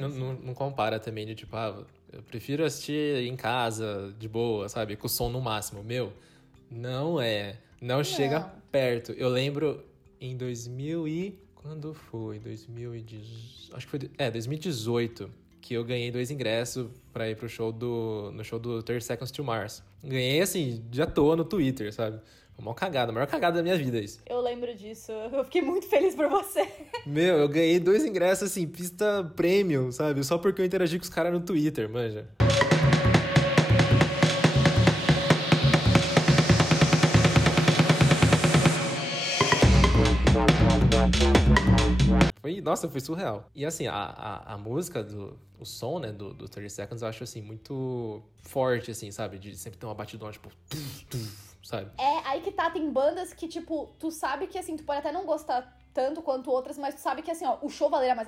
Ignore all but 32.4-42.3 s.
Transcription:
Already playing: C#5, riser
32.50 closed hi-hat, open hi-hat
32.57 closed hi-hat
32.61 cross-stick
32.71 kick, snare, closed hi-hat
32.83 high conga
32.93 snare, closed hi-hat
33.05 low conga
33.14 kick, snare, closed hi-hat
33.36 snare, closed hi-hat, high conga
33.58 kick, snare, closed hi-hat
33.69 low conga
33.79 snare, closed hi-hat
33.91 high conga, low conga
34.01 kick, snare, closed hi-hat
34.22 snare, closed hi-hat, open hi-hat
34.30 closed hi-hat
34.34 closed hi-hat
34.44 kick, snare, closed hi-hat
34.55 high conga
34.65 snare, closed hi-hat
34.76 low conga
34.87 kick, snare, closed hi-hat
35.09 snare, open hi-hat, high conga
35.30 kick, snare, closed hi-hat
35.52 snare, closed hi-hat
35.63 high conga
35.73 kick, snare, closed hi-hat
35.85 low conga
35.95 snare, closed hi-hat, open hi-hat
36.02 closed hi-hat
36.06 closed hi-hat
36.17 kick, snare, closed hi-hat
36.28 snare, high conga
36.38 snare, closed hi-hat
36.49 snare, low conga
36.60 kick, snare, closed hi-hat
36.71 snare
36.81 snare, closed hi-hat, high conga
36.93 snare
37.03 kick, snare, closed hi-hat
37.14 snare, low conga
37.24 snare, closed hi-hat
37.36 snare, high conga, low conga
37.46 kick, snare, closed hi-hat
37.57 snare
37.68 snare, closed hi-hat, open hi-hat
37.75 closed hi-hat
37.79 snare, closed hi-hat
37.89 kick, snare, closed hi-hat
38.01 snare, high conga
38.11 snare, closed hi-hat
38.22 snare, low conga
38.33 kick, snare, closed hi-hat
38.44 snare
38.54 snare, open hi-hat, high conga
38.66 snare
38.76 reverse cymbal
39.41 cross-stick
39.52 cross-stick
39.62 B1, kick, closed hi-hat, crash, sub drop
39.74 high conga
39.84 cross-stick, closed hi-hat
39.95 low conga
40.05 closed hi-hat
40.27 B1, kick, closed hi-hat, high conga
40.48 snare, closed hi-hat
40.60 low conga
40.70 closed hi-hat
40.81 high conga, low conga
40.92 closed hi-hat
41.13 C#2, closed hi-hat, open hi-hat
41.20 closed hi-hat
41.25 closed hi-hat
41.35 kick, closed hi-hat
41.46 high conga
41.56 B1, cross-stick, closed hi-hat
41.67 low conga
41.78 closed hi-hat
42.00 closed hi-hat, high conga
42.21 snare, closed hi-hat

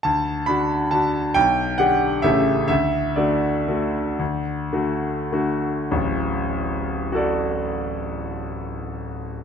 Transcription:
0.03 D2 A5
0.46 D3 D4 F#4 B5
0.91 D3 D4 F#4 A5
1.34 B1 G5
1.78 D3 D4 G4 F#5
2.22 A1 C#3 A3 G4 E5
2.68 D2 E5
3.16 D3 A3 F#4 D5
3.68 D3 A3 F#4
4.19 D2
4.73 D3 A3 F#4
5.32 D3 A3 F#4
5.91 D1 A1
7.12 F#4 A4 D5

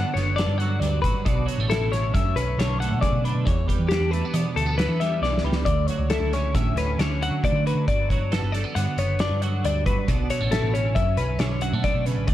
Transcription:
Already playing: D3 F#3 B3 A4 F#5
0.14 F#1 B3 C#5, snare, closed hi-hat
0.36 D3 D5, snare, closed hi-hat
0.47 G2
0.58 F#3 F#5, closed hi-hat
0.80 D2 G2 D5, closed hi-hat
1.02 A1 F#3 B4, kick, closed hi-hat
1.25 B1 B2 D5, kick, closed hi-hat
1.46 F#3 C#5, closed hi-hat
1.58 A1 A3
1.70 E4 A4, snare, closed hi-hat
1.80 A1
1.91 C#4 C#5, snare, closed hi-hat
2.13 F#2 E5, kick, snare, closed hi-hat
2.36 B1 C#4 B4, closed hi-hat
2.58 B1 D3 C#5, snare, closed hi-hat
2.80 A3 F#5, closed hi-hat
2.91 B2
3.01 C#3 D5, kick, closed hi-hat
3.12 B2
3.24 D3 B4, closed hi-hat
3.35 B2
3.45 E2 C#5, kick, closed hi-hat
3.67 G3 B4, kick, closed hi-hat
3.79 E2
3.89 D4 G4, snare, closed hi-hat
4.00 E2
4.11 A3 B4, closed hi-hat
4.25 B3
4.34 B2 E3 D5, closed hi-hat
4.56 D2 A3 A4, closed hi-hat
4.66 B3
4.78 E3 B4, snare, closed hi-hat
4.88 E3
5.00 G3 E5, snare, closed hi-hat
5.21 B1 E2 D5, snare
5.38 snare
5.43 C#2 G3 B4
5.52 snare
5.65 D2 D5, kick, closed hi-hat
5.87 F#3 C#5, closed hi-hat
5.99 C#2
6.10 E4 A4, snare, closed hi-hat
6.21 C#2
6.33 C#4 C#5, snare, closed hi-hat
6.54 A1 A2 E5, kick, snare, closed hi-hat
6.74 D2 C#4 B4, snare, closed hi-hat
6.98 D2 D3 C#5, snare, closed hi-hat
7.22 F#3 F#5, closed hi-hat
7.31 D3
7.43 D2 D5, kick, closed hi-hat
7.52 D3
7.66 F#3 B4, closed hi-hat
7.75 D3
7.88 G1 D5, kick, closed hi-hat
8.09 F#3 C#5, kick, closed hi-hat
8.18 G1
8.32 A4 B4, snare, closed hi-hat
8.43 G1
8.52 A3 D5, snare, closed hi-hat
8.64 B3
8.75 G2 D3 F#5, closed hi-hat
8.97 F#1 B3 C#5, closed hi-hat
9.19 D3 D5, snare, closed hi-hat
9.31 G2
9.42 F#3 F#5, closed hi-hat
9.64 D2 G2 D5, closed hi-hat
9.86 G1 F#3 B4, kick, closed hi-hat
10.08 B1 B2 D5, kick, closed hi-hat
10.30 F#3 C#5, closed hi-hat
10.40 A1 A3
10.51 E4 A4, snare, closed hi-hat
10.63 A1
10.74 C#4 C#5, closed hi-hat
10.95 F#2 E5, kick, closed hi-hat
11.17 B1 C#4 B4, closed hi-hat
11.39 B1 D3 C#5, snare, closed hi-hat
11.61 F#3 F#5, closed hi-hat
11.73 B2 A3
11.84 B2 D5, kick, closed hi-hat
11.94 B2
12.05 C#3 B4, closed hi-hat
12.16 A1
12.27 D2 D5, kick, closed hi-hat

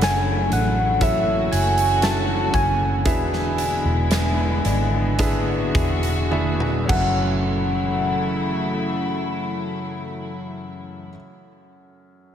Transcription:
Already playing: F#1 F#2 C#3 F#3 A3 C#4 E4 F#4 A4 C#5 E5
0.01 A3 G#5, snare, closed hi-hat
0.52 A1 C#4 F#5, closed hi-hat
1.01 E3 C#4 E4 F#4 A4 E5, kick, closed hi-hat
1.52 F#1 F#4 G#5, closed hi-hat
1.78 closed hi-hat
2.02 A3 C#4 E4 F#4 A4 E5 A5, snare, closed hi-hat
2.53 F#1 C#4 G#5, kick, closed hi-hat
3.05 E1 B2 D3 E3 G#3 B3 D4 E4 G#4 B4 E5, kick, closed hi-hat
3.33 snare
3.58 D4, closed hi-hat
3.85 E1
4.11 B3, snare, closed hi-hat
4.65 G#1 D4, closed hi-hat
5.19 B3 D4 E4 F#4 G#4 B4 E5, kick, closed hi-hat
5.75 E1 G#4, kick, closed hi-hat
6.03 closed hi-hat
6.31 B3 D4 E4 G#4 B4 E5, high tom
6.60 mid tom
6.84 F#2 C#4
6.88 F#1 F#2 C#3 F#3 A3 E4 F#4 A4 F#5, kick, crash
6.92 E3 A3 E5
6.98 C#4 F#4

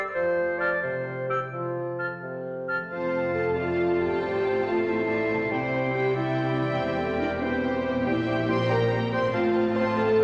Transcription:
Already playing: G2 G3 G4 C5 E5
0.14 F2 F3 C5
0.37 A3
0.59 F4 C5 D5 A5 F6
0.82 C3 C5
1.06 G3
1.29 E4 G4 C5 G5 E6
1.52 F3 F4
1.75 F4
1.99 A4 A5 F6
2.21 C3 C6
2.45 F5
2.68 A4 A5 F6
2.73 F3
2.78 A3
2.82 F4
2.87 C5
2.91 F1 F2 F3 C4 F4 C5 F5 A5
3.34 A4 A5
3.55 A3 F4 D5 F5 A5
3.99 A2 G4 G5
4.08 C4
4.17 C5
4.21 A1 A2 G3 C5 A5
4.44 F3
4.64 A3 F4 F5
4.85 E4 C5 E5
5.08 D5
5.29 C3 C5
5.36 C4
5.46 C5
5.50 C2 C3 G3 C4 E4 C5 G5
5.93 G4 G5
6.14 G3 E4 D5 E5 G5
6.56 E4 E5
6.60 E3
6.65 C4
6.69 G4
6.74 C5
6.78 E1 E2 G4 C5 E5 G5
6.98 A4
7.19 D4 A#4 D5
7.40 E3 C4 C5 E5 G5
7.88 A#2
7.92 C4
7.97 G4
8.01 E4 C5
8.06 A#1 A#2 G3 C4 C5 E5 G5
8.27 G3 C5 G5
8.47 G3 C5 G5 C6
8.68 G3 A#4 C5 G5 A#5
8.89 G3 C5 G5
9.11 G3 C5 G5 C6
9.16 A2
9.25 F4
9.33 A1 A2 C4 F4 C5 F5 A5
9.54 C4 C5 F5 A5
9.75 C4 C5 F5 A5 C6
9.97 C4 A4 C5 F5 A5
10.19 C4 C5 F5 A5

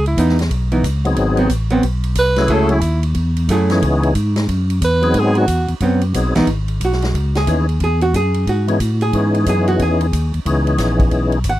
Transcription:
Already playing: C#2
0.06 E4, ride
0.17 E2 E3 B3 D#4, kick, hi-hat pedal, ride
0.29 snare
0.39 snare, ride
0.50 B1, kick, ride
0.72 E3 B3 D#4, ride
0.84 C#2, kick, hi-hat pedal, ride
1.05 F#3 B3 C4 D#4 G#4, ride
1.16 G#1, kick, ride
1.37 F#3 B3 C4, ride
1.49 A1, kick, hi-hat pedal, ride
1.70 F#3 B3 C4, ride
1.82 B1, kick, ride
2.04 ride
2.15 C2 B4, kick, hi-hat pedal, ride
2.36 F#3 A3 C#4 E4 G#4, snare, ride
2.48 C#2 F#3 A3 E4 G#4, kick, ride
2.53 A4
2.69 E4, ride
2.81 D#2, kick, hi-hat pedal, ride
3.03 ride
3.15 E2, kick, ride
3.36 ride
3.48 F#2 F#3 A3 E4 G#4, kick, hi-hat pedal, ride
3.70 E3 B3 C#4 D#4 G#4, snare, ride
3.82 C#2, kick, ride
4.03 ride
4.15 G#2, kick, hi-hat pedal, ride
4.36 snare, ride
4.48 F#2, kick, ride
4.70 ride
4.81 E2 B4, kick, hi-hat pedal, ride
5.02 F#3 B3 C4 D#4 G#4, ride
5.14 G#2, kick, ride
5.19 G#4
5.35 F#4, ride
5.47 E2, kick, hi-hat pedal, ride
5.68 E2, ride
5.80 F#2 F#3 B3 C4, kick, ride
6.01 ride
6.14 B1 F#3 B3 C4 D#4 G#4, kick, hi-hat pedal, ride
6.35 B1 E3 B3 D#4, snare, ride
6.47 G#1, kick, ride
6.68 ride
6.80 B1, kick, hi-hat pedal, ride
6.85 F#4
6.92 snare
7.02 snare, ride
7.14 C#2, kick, ride
7.35 G#4, snare, ride
7.47 D#2 E3 B3 C#4 D#4 G#4, kick, hi-hat pedal, ride
7.69 ride
7.80 E2 G#4, kick, ride
8.01 F#4, ride
8.14 F#2 G#4, kick, hi-hat pedal, ride
8.34 ride
8.47 G#2 F#4, kick, ride
8.68 E3 B3 C#4 D#4 G#4, ride
8.80 A2, kick, hi-hat pedal, ride
9.01 G#4, ride
9.13 G#2 E3 B3 C#4 D#4 G#4, kick, ride
9.34 ride
9.46 F#2 G#4, kick, hi-hat pedal, ride
9.67 F#4, ride
9.79 E2 G#4, kick, ride
10.01 ride
10.13 D#2, kick, hi-hat pedal, ride
10.34 D#2, ride
10.45 C#2 E3 B3 C#4 D#4 G#4, kick, ride
10.67 ride
10.78 A#1, kick, snare, hi-hat pedal, ride
10.99 kick, ride
11.11 B1, kick, ride
11.32 ride
11.44 G#1, kick, hi-hat pedal, ride
11.49 F#5

